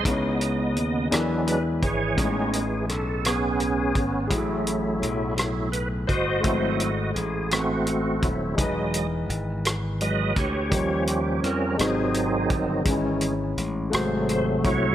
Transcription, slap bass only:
0.05 0.76 C#2 medium
0.76 1.09 D#2 medium
1.12 1.85 E2 medium
1.83 2.15 G#1 medium
2.18 2.89 A1 medium
2.89 3.91 B1 medium
3.95 4.28 G#1 medium
4.31 4.98 A1 medium
5.02 6.05 B1 medium
6.09 6.42 G1 medium
6.44 7.12 G#1 medium
7.16 8.18 A1 medium
8.23 8.56 D#1 medium
8.58 9.26 E1 medium
9.29 10.32 G#1 medium
10.37 10.69 D2 medium
10.72 11.39 D#2 medium
11.43 11.76 F2 medium
11.79 12.46 G#1 medium
12.50 12.83 G1 medium
12.86 13.53 G#1 medium
13.57 13.90 A1 medium
13.93 14.60 G#1 medium
14.65 14.94 C2 medium

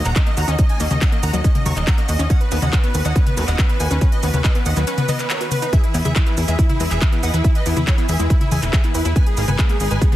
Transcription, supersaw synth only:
0.05 0.13 F#5 medium
0.05 0.13 A#5 medium
0.16 0.24 D#5 medium
0.27 0.35 D#5 medium
0.37 0.46 F#5 medium
0.37 0.46 A#5 medium
0.48 0.56 D#5 medium
0.58 0.67 D#5 medium
0.69 0.78 D#5 medium
0.69 0.78 G#5 medium
0.80 0.88 D#5 medium
0.91 0.99 D#5 medium
1.02 1.10 D#5 medium
1.02 1.10 F#5 medium
1.12 1.21 D#5 medium
1.23 1.31 F#5 medium
1.23 1.31 A#5 medium
1.34 1.42 D#5 medium
1.44 1.53 D#5 medium
1.55 1.63 D#5 medium
1.66 1.74 A#5 medium
1.66 1.74 C#6 medium
1.76 1.85 D#5 medium
1.87 1.96 F#5 medium
1.87 1.96 A#5 medium
1.98 2.06 D#5 medium
2.09 2.17 D#5 medium
2.19 2.28 D#5 medium
2.30 2.38 D#5 medium
2.30 2.38 F#5 loud
2.41 2.49 B4 medium
2.52 2.60 B4 medium
2.62 2.71 D#5 medium
2.62 2.71 F#5 loud
2.73 2.81 B4 medium
2.84 2.92 B4 medium
2.94 3.03 B4 medium
3.05 3.13 D#5 medium
3.05 3.13 F#5 loud
3.16 3.24 B4 medium
3.26 3.35 B4 medium
3.37 3.45 B4 medium
3.48 3.56 D#5 medium
3.48 3.56 F#5 loud
3.58 3.67 B4 medium
3.69 3.78 B4 medium
3.80 3.88 B4 medium
3.80 3.88 G#5 medium
3.91 3.99 B4 medium
4.02 4.10 B4 medium
4.12 4.21 B4 medium
4.12 4.21 D#5 medium
4.23 4.31 B4 medium
4.34 4.42 B4 medium
4.44 4.53 B4 medium
4.44 4.53 D#5 medium
4.55 4.64 B4 medium
4.66 4.74 D#5 medium
4.66 4.74 F#5 loud
4.77 4.85 B4 medium
4.87 4.96 B4 medium
4.98 5.06 B4 medium
5.09 5.17 B4 medium
5.09 5.17 D#5 medium
5.19 5.28 B4 medium
5.30 5.38 A#4 medium
5.30 5.38 C#5 medium
5.41 5.49 B4 medium
5.52 5.60 B4 medium
5.62 5.70 B4 medium
5.73 5.81 G#4 medium
5.73 5.81 E5 loud
5.83 5.92 E4 medium
5.94 6.03 E4 medium
6.05 6.13 G#4 medium
6.05 6.13 E5 loud
6.16 6.24 E4 medium
6.27 6.35 E4 medium
6.38 6.46 E4 medium
6.48 6.56 G#4 medium
6.48 6.56 E5 loud
6.59 6.67 E4 medium
6.70 6.78 E4 medium
6.80 6.88 E4 medium
6.91 6.99 G#4 medium
6.91 6.99 E5 medium
7.02 7.10 E4 medium
7.12 7.21 E4 medium
7.23 7.31 D#5 medium
7.23 7.31 F#5 loud
7.34 7.42 E4 medium
7.45 7.53 E4 medium
7.55 7.64 B4 medium
7.55 7.64 D#5 medium
7.66 7.74 E4 medium
7.77 7.85 E4 medium
7.87 7.96 E4 medium
7.87 7.96 C#5 medium
7.98 8.06 E4 medium
8.09 8.17 G#4 medium
8.09 8.17 E5 medium
8.19 8.28 E4 medium
8.30 8.38 E4 medium
8.41 8.49 E4 medium
8.52 8.60 E5 medium
8.52 8.60 G#5 medium
8.62 8.71 E4 medium
8.73 8.81 G#4 medium
8.73 8.81 E5 medium
8.84 8.92 E4 medium
8.94 9.03 E4 medium
9.05 9.13 E4 medium
9.16 9.24 B4 medium
9.16 9.24 G#5 loud
9.26 9.35 G#4 medium
9.37 9.46 G#4 medium
9.48 9.56 B4 medium
9.48 9.56 G#5 loud
9.59 9.67 G#4 medium
9.70 9.78 G#4 medium
9.80 9.88 G#4 medium
9.91 9.99 B4 medium
9.91 9.99 G#5 loud
10.01 10.10 G#4 medium
10.12 10.16 G#4 medium

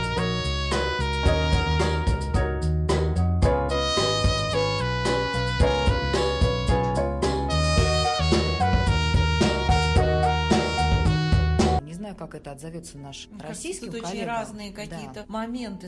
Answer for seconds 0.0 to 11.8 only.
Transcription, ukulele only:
0.00 0.15 D#4 soft
0.00 0.15 F#4 medium
0.00 0.15 A#4 medium
0.00 0.17 C#5 medium
0.16 0.71 D#4 medium
0.16 0.71 F#4 medium
0.16 0.69 A#4 medium
0.16 0.73 C#5 medium
0.71 1.24 D#4 medium
0.71 1.25 F#4 medium
0.71 1.24 A#4 medium
0.71 1.26 C#5 medium
1.25 1.53 D#4 medium
1.25 1.52 F#4 medium
1.25 1.52 A#4 medium
1.25 1.51 C#5 medium
1.52 1.78 D#4 soft
1.52 1.79 F#4 soft
1.52 1.79 C#5 medium
1.79 2.33 D#4 medium
1.79 2.34 F#4 medium
1.79 2.32 A#4 medium
1.79 2.35 C#5 medium
2.34 2.88 D#4 medium
2.34 2.89 F#4 medium
2.34 2.87 A#4 medium
2.34 2.91 C#5 medium
2.89 3.16 D#4 medium
2.89 3.16 F#4 medium
2.89 3.16 A#4 medium
2.89 3.14 C#5 medium
3.16 3.43 D#4 soft
3.16 3.43 F#4 soft
3.16 3.43 C#5 soft
3.42 3.70 C#4 medium
3.42 3.70 F4 loud
3.42 3.70 G#4 medium
3.42 3.69 B4 medium
3.70 3.99 C#4 soft
3.70 3.98 F4 soft
3.70 3.97 B4 medium
3.98 4.52 C#4 medium
3.98 4.53 F4 medium
3.98 4.51 G#4 medium
3.98 4.53 B4 medium
4.53 5.05 C#4 medium
4.53 5.06 F4 medium
4.53 5.04 G#4 medium
4.53 5.06 B4 medium
5.05 5.34 C#4 medium
5.05 5.33 F4 medium
5.05 5.33 G#4 medium
5.05 5.32 B4 medium
5.33 5.60 C#4 soft
5.33 5.60 F4 soft
5.33 5.60 B4 soft
5.60 5.88 C#4 medium
5.60 5.88 F4 loud
5.60 5.88 G#4 medium
5.60 5.87 B4 medium
5.88 6.14 C#4 soft
5.88 6.15 F4 soft
5.88 6.15 B4 medium
6.14 6.42 C#4 medium
6.14 6.42 F4 medium
6.14 6.42 G#4 medium
6.14 6.41 B4 medium
6.42 6.68 C#4 soft
6.42 6.69 F4 soft
6.42 6.69 B4 soft
6.69 7.22 C#4 medium
6.69 7.24 F4 medium
6.69 7.21 G#4 medium
6.69 7.24 B4 medium
7.22 7.78 C#4 medium
7.22 7.79 F4 medium
7.22 7.77 G#4 medium
7.22 7.79 B4 medium
7.77 8.06 F#4 medium
7.77 8.04 A#4 medium
7.77 8.05 D#5 medium
7.77 8.03 F#5 medium
8.04 8.32 F#4 soft
8.04 8.33 A#4 medium
8.04 8.32 F#5 medium
8.32 8.60 F#4 medium
8.32 8.60 A#4 medium
8.32 8.60 D#5 medium
8.32 8.59 F#5 medium
8.60 9.42 F#4 soft
8.60 9.42 A#4 soft
8.60 9.43 F#5 soft
9.41 9.69 F#4 medium
9.41 9.68 A#4 medium
9.41 9.69 D#5 medium
9.41 9.67 F#5 medium
9.68 9.95 F#4 soft
9.68 9.96 A#4 soft
9.68 9.96 F#5 soft
9.96 10.24 F#4 medium
9.96 10.23 A#4 medium
9.96 10.23 D#5 medium
9.96 10.21 F#5 medium
10.23 10.49 F#4 soft
10.23 10.50 A#4 soft
10.23 10.50 F#5 medium
10.49 10.78 F#4 medium
10.49 10.78 A#4 medium
10.49 10.77 D#5 medium
10.49 10.76 F#5 medium
10.77 11.60 F#4 soft
10.77 11.60 A#4 soft
10.77 11.62 F#5 soft
11.59 11.79 F#4 medium
11.59 11.79 A#4 medium
11.59 11.62 D#5 medium
11.59 11.79 F#5 medium

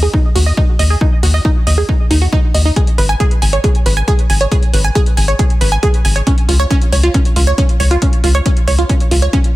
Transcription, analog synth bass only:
0.35 0.52 D#2 medium
0.79 0.96 D#2 medium
1.23 1.40 D#2 medium
1.67 1.84 D#2 medium
2.11 2.27 D#2 medium
2.54 2.71 D#2 medium
2.98 3.15 G#1 medium
3.42 3.59 G#1 medium
3.86 4.03 G#1 loud
4.30 4.46 G#1 medium
4.73 4.90 G#1 medium
5.17 5.34 G#1 medium
5.61 5.78 G#1 medium
6.05 6.22 G#1 medium
6.49 6.65 C#2 medium
6.92 7.09 C#2 medium
7.36 7.53 C#2 medium
7.80 7.97 C#2 medium
8.24 8.41 C#2 loud
8.68 8.84 C#2 medium
9.11 9.28 C#2 loud

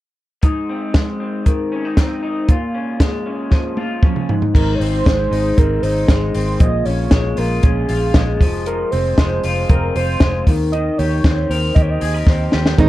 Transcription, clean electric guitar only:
0.43 2.48 G#2 medium
0.43 1.72 D#4 medium
0.69 1.19 C4 soft
0.94 3.00 G#3 soft
1.20 1.96 C4 soft
1.46 2.54 D#3 medium
1.72 1.85 C#4 medium
1.85 2.22 D#4 soft
1.97 2.54 C4 medium
2.23 2.49 D#4 medium
2.48 4.29 A#2 medium
2.48 3.76 F4 soft
2.75 3.25 C#4 soft
3.00 5.05 G#3 medium
3.26 4.02 C#4 medium
3.51 4.34 F3 medium
3.78 4.34 F4 medium
4.03 4.34 C#4 medium
4.29 4.53 G#2 medium
4.55 6.60 G#2 medium
4.80 5.56 C4 medium
5.06 6.09 G#3 medium
5.31 5.82 D#4 medium
5.57 6.34 C4 medium
5.83 6.65 D#4 medium
6.09 7.12 G#3 medium
6.35 6.66 C4 medium
6.61 8.46 A#2 medium
6.86 7.62 C#4 medium
7.12 8.15 G#3 medium
7.37 7.89 F4 medium
7.64 8.46 C#4 soft
7.89 9.44 F4 medium
8.16 9.19 G#3 medium
8.41 8.65 F3 medium
8.66 10.46 F3 medium
8.93 9.70 C4 medium
9.19 10.21 G#3 medium
9.44 9.95 F4 medium
9.70 11.25 C4 medium
9.96 10.52 F4 medium
10.22 10.52 G#3 medium
10.48 10.73 D#3 medium
10.73 12.89 D#3 medium
10.99 11.74 G4 medium
11.25 12.27 C4 medium
11.51 12.01 A#4 medium
11.76 12.51 G4 medium
12.02 12.14 G#4 medium
12.14 12.83 A#4 medium
12.27 12.89 C4 medium
12.53 12.83 G4 soft
12.78 12.89 G#2 medium

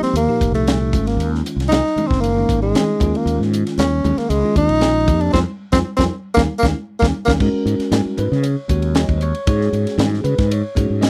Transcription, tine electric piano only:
0.00 0.22 F3 medium
0.00 0.22 A#3 medium
0.00 0.22 D#4 soft
0.00 0.23 G4 medium
0.27 0.93 A#2 medium
0.27 0.92 F3 medium
0.27 0.93 D#4 medium
0.27 0.93 G4 medium
0.93 1.80 D#3 medium
0.93 1.80 G#3 medium
0.93 1.81 C#4 medium
0.93 1.81 F4 medium
1.96 2.30 D#3 medium
1.96 2.30 G#3 medium
1.96 2.30 C#4 medium
1.96 2.30 D#4 medium
2.36 2.99 D#3 medium
2.36 3.00 G#3 medium
2.36 3.01 C#4 medium
2.36 3.01 D#4 medium
3.00 3.88 D#3 medium
3.00 3.88 G#3 medium
3.00 3.89 C#4 medium
3.00 3.89 F4 medium
4.03 4.36 D#3 medium
4.03 4.37 G#3 medium
4.03 4.37 C#4 medium
4.03 4.37 G#4 medium
4.43 5.08 D#3 medium
4.43 5.08 G#3 medium
4.43 5.08 C#4 medium
4.43 5.08 F4 medium
5.06 5.33 F3 medium
5.06 5.33 A#3 medium
5.06 5.31 D#4 medium
5.06 5.34 G4 medium
5.32 5.41 C4 medium
5.32 5.42 D#4 medium
5.32 5.41 F4 medium
5.72 5.81 C4 medium
5.72 5.81 D#4 medium
5.72 5.81 F4 medium
5.98 6.07 C4 medium
5.98 6.07 D#4 medium
5.98 6.06 F4 medium
6.36 6.45 A#3 medium
6.36 6.45 C#4 medium
6.36 6.45 D#4 medium
6.63 6.72 A#3 medium
6.63 6.72 C#4 medium
6.63 6.72 D#4 medium
7.02 7.10 A#3 medium
7.02 7.10 C#4 medium
7.02 7.10 D#4 medium
7.28 7.37 A#3 medium
7.28 7.37 C#4 medium
7.28 7.36 D#4 medium
7.40 8.27 G#3 medium
7.40 8.28 C#4 medium
7.40 8.28 F#4 medium
7.40 8.28 A#4 medium
8.19 8.44 B4 medium
8.43 8.69 C#5 medium
8.68 9.35 G#3 medium
8.68 9.35 C#4 medium
8.68 9.35 F#4 medium
8.68 9.21 C#5 medium
8.97 9.21 D#5 medium
9.18 9.21 C5 medium
9.23 9.47 C#5 medium
9.46 10.34 G#3 medium
9.46 10.34 C#4 medium
9.46 10.35 F#4 medium
9.46 10.35 G#4 medium
9.46 9.96 C#5 medium
10.24 10.50 B4 medium
10.48 10.51 C5 medium
10.52 11.00 C#5 medium
10.75 11.09 G#3 medium
10.75 11.09 C#4 medium
10.75 11.09 F#4 medium
10.75 11.09 G#4 medium
11.02 11.09 D#5 loud

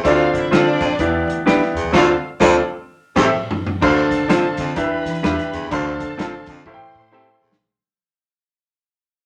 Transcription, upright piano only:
0.04 0.76 D3 medium
0.04 0.43 C4 loud
0.04 0.11 E4 medium
0.04 0.44 A4 medium
0.04 0.45 D5 loud
0.10 0.47 F4 medium
0.51 0.91 C4 medium
0.51 0.91 F4 medium
0.51 0.91 A4 medium
0.51 0.92 F5 medium
0.99 1.71 E3 medium
0.99 1.38 B3 medium
0.99 1.39 E4 medium
0.99 1.39 G4 medium
0.99 1.39 D5 medium
1.46 1.86 B3 medium
1.46 1.86 E4 medium
1.46 1.86 G4 medium
1.46 1.87 D5 medium
1.93 2.13 D3 medium
1.93 2.12 C4 medium
1.93 2.13 F4 medium
1.93 2.13 A4 medium
1.93 2.14 D5 medium
2.40 2.60 C4 medium
2.40 2.60 F4 medium
2.40 2.60 A4 loud
2.40 2.61 D5 medium
3.16 3.29 A2 medium
3.16 3.29 C4 medium
3.16 3.29 G4 medium
3.16 3.29 A4 medium
3.24 3.33 E5 medium
3.81 4.54 D3 medium
3.81 4.21 D4 loud
3.81 4.21 A4 medium
3.81 4.21 C5 medium
3.81 4.22 F5 loud
4.28 4.68 D4 medium
4.28 4.68 A4 medium
4.28 4.69 C5 medium
4.28 4.69 F5 medium
4.76 5.48 E3 medium
4.76 5.15 D4 medium
4.76 5.16 G4 medium
4.76 5.16 B4 medium
4.76 5.16 E5 medium
5.23 5.63 D4 medium
5.23 5.31 F4 medium
5.23 5.63 B4 medium
5.23 5.64 E5 medium
5.30 5.66 G4 medium
5.71 6.43 D3 medium
5.71 6.10 D4 loud
5.71 6.11 A4 medium
5.71 6.11 C5 medium
5.71 6.11 F5 loud
6.18 6.57 D4 medium
6.18 6.58 A4 medium
6.18 6.58 C5 medium
6.18 6.59 F5 loud
6.66 7.38 A2 medium
6.66 7.05 E4 medium
6.66 7.05 A4 medium
6.66 7.05 C5 medium
6.66 6.73 F5 medium
6.74 7.09 G5 medium
7.11 7.51 E4 medium
7.11 7.52 A4 medium
7.11 7.52 C5 medium
7.11 7.52 G5 medium

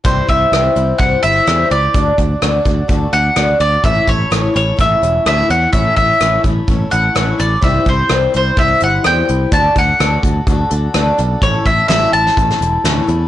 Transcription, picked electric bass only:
0.05 0.20 C2 medium
0.29 0.44 C2 medium
0.52 0.68 C2 medium
0.76 0.92 C2 medium
1.00 1.15 C2 medium
1.24 1.39 G1 medium
1.47 1.63 E2 medium
1.71 1.87 C#2 medium
1.95 2.10 D2 medium
2.18 2.34 D2 medium
2.43 2.58 D2 medium
2.66 2.81 D2 medium
2.89 3.05 D2 medium
3.13 3.28 D2 medium
3.37 3.52 D2 medium
3.60 3.76 D2 medium
3.84 3.99 A1 medium
4.08 4.23 A1 medium
4.32 4.47 A1 medium
4.56 4.71 A1 medium
4.79 4.94 A1 medium
5.03 5.18 E1 medium
5.26 5.41 D2 medium
5.50 5.65 E2 medium
5.73 5.89 A1 medium
5.97 6.13 A1 medium
6.21 6.36 A1 medium
6.44 6.60 A1 medium
6.68 6.84 A1 medium
6.93 7.08 A1 medium
7.16 7.32 A1 medium
7.40 7.55 A1 medium
7.62 7.78 C2 medium
7.86 8.02 C2 medium
8.11 8.26 C2 medium
8.35 8.50 C2 medium
8.57 8.73 C2 medium
8.82 8.97 G1 medium
9.06 9.21 E2 medium
9.30 9.45 C2 medium
9.52 9.68 D2 medium
9.76 9.91 D2 medium
10.00 10.16 D2 medium
10.24 10.39 D2 medium
10.47 10.63 D2 medium
10.72 10.87 D2 medium
10.95 11.11 D2 medium
11.19 11.34 B1 medium
11.42 11.57 A1 medium
11.66 11.81 A1 medium
11.89 12.05 A1 medium
12.13 12.29 A1 medium
12.37 12.53 A1 medium
12.61 12.76 E1 medium
12.84 13.00 D2 medium
13.08 13.24 E2 medium

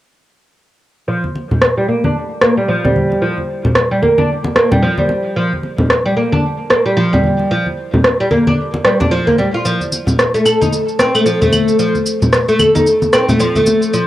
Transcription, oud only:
1.08 1.23 F3 medium
1.77 1.87 G3 medium
1.88 2.03 A#3 medium
2.04 2.15 D4 medium
2.42 2.57 A#3 medium
2.57 2.68 G3 medium
2.68 2.83 F3 medium
2.84 3.21 G3 medium
3.22 3.37 F3 medium
3.91 4.01 G3 medium
4.02 4.18 A#3 medium
4.18 4.29 D4 medium
4.56 4.71 A#3 medium
4.72 4.82 G3 medium
4.83 4.98 F3 medium
4.98 5.35 G3 medium
5.36 5.51 F3 medium
6.06 6.16 G3 medium
6.17 6.32 A#3 medium
6.32 6.43 D4 medium
6.70 6.85 A#3 medium
6.86 6.96 G3 medium
6.97 7.12 F3 medium
7.13 7.50 G3 medium
7.51 7.66 F3 medium
8.20 8.30 G3 medium
8.31 8.46 A#3 medium
8.47 8.57 D4 medium
8.84 8.99 G3 medium
9.00 9.10 D4 medium
9.11 9.26 F3 medium
9.27 9.38 A#3 medium
9.38 9.47 G3 medium
9.54 9.64 F4 medium
9.65 9.80 F3 medium
10.34 10.44 A3 medium
10.45 10.60 A4 medium
10.61 10.72 D#4 medium
10.99 11.14 C4 medium
11.15 11.25 A3 medium
11.26 11.41 F3 medium
11.42 11.78 A3 medium
11.79 11.94 F3 medium
12.48 12.58 A3 medium
12.59 12.74 A4 medium
12.75 12.86 D#4 medium
13.13 13.28 C4 medium
13.29 13.39 A3 medium
13.40 13.55 F3 medium
13.56 13.93 A3 medium
13.93 14.06 F3 medium

